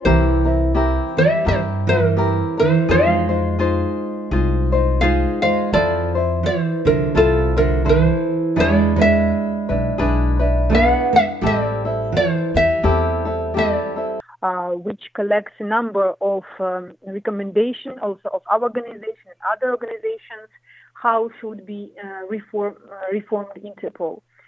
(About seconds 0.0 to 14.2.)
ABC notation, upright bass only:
X:1
M:4/4
L:1/8
Q:"Swing" 1/4=84
K:Fm
V:1 name="Upright bass" clef=bass
C,,4 G,,4 | F,,4 C,,4 | [K:F] F,,3 C,, C,,4 | E,,3 =B,,, B,,,4 |
A,,,3 E,, E,,4 |]